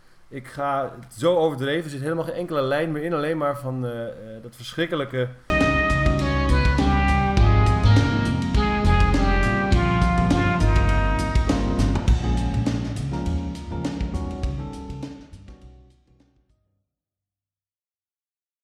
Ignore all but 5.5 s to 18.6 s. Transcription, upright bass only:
5.61 5.76 C#2 medium
5.77 muted upright bass stroke soft
5.90 6.45 C#2 medium
6.49 7.04 C#2 medium
7.08 7.23 C#2 medium
7.25 muted upright bass stroke soft
7.37 7.65 G#1 medium
7.84 7.96 G#2 medium
7.96 8.12 F1 medium
8.13 muted upright bass stroke soft
8.26 8.81 F1 medium
8.84 9.39 F1 medium
9.43 9.58 A#1 medium
9.59 muted upright bass stroke soft
9.72 10.00 A#1 medium
10.18 10.30 A#2 medium
10.31 10.46 G1 medium
10.48 muted upright bass stroke soft
10.61 11.16 G1 medium
11.20 11.75 G1 medium
11.78 11.93 G1 medium
11.95 muted upright bass stroke soft
12.08 12.51 A#1 medium
12.54 12.94 A#1 medium
12.97 13.12 C#2 medium
13.25 13.68 D#2 medium
13.71 13.84 C#2 medium
14.01 muted upright bass stroke soft
14.14 14.29 D#2 medium
14.30 muted upright bass stroke soft
14.43 14.59 C#3 medium
14.73 muted upright bass stroke soft
14.89 15.02 C#3 medium
15.19 muted upright bass stroke soft
15.32 15.47 G2 medium
15.62 15.89 B1 medium
16.08 16.48 B1 medium
16.49 16.77 G2 medium

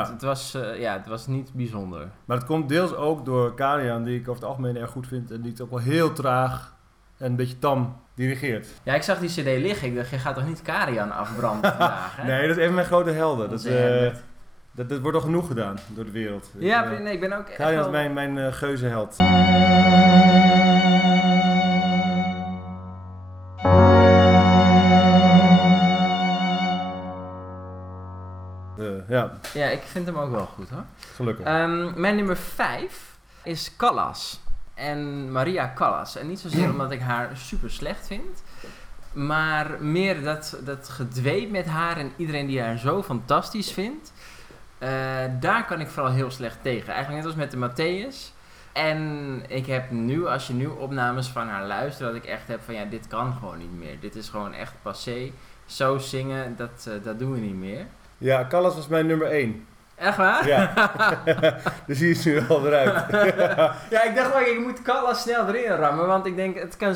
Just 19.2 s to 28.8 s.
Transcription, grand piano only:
19.20 23.59 F#2 soft
19.20 23.60 A#3 soft
19.20 23.60 C#4 soft
19.20 23.60 A#4 soft
23.65 26.65 F#2 soft
23.72 26.73 F#3 soft
23.78 26.79 A#3 soft
23.86 26.87 C#4 soft
23.93 26.94 A#4 soft
23.99 27.00 C#5 soft

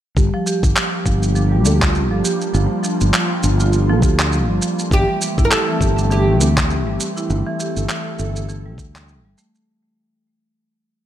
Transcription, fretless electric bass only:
0.17 0.28 G1 medium
0.63 0.72 G1 medium
1.06 1.66 G1 medium
1.66 2.12 D2 medium
2.12 2.21 G1 loud
2.54 2.66 G1 medium
3.01 3.10 G1 medium
3.44 4.02 G1 medium
4.02 4.49 D2 medium
4.49 4.58 G1 loud
4.91 5.03 G1 medium
5.38 5.47 G1 medium
5.80 6.40 G1 medium
6.40 6.88 D2 medium
6.88 6.96 G1 loud
7.30 7.41 G1 medium
7.77 7.85 G1 medium
8.19 8.78 G1 medium
8.78 9.25 D2 medium
9.25 9.34 G1 loud

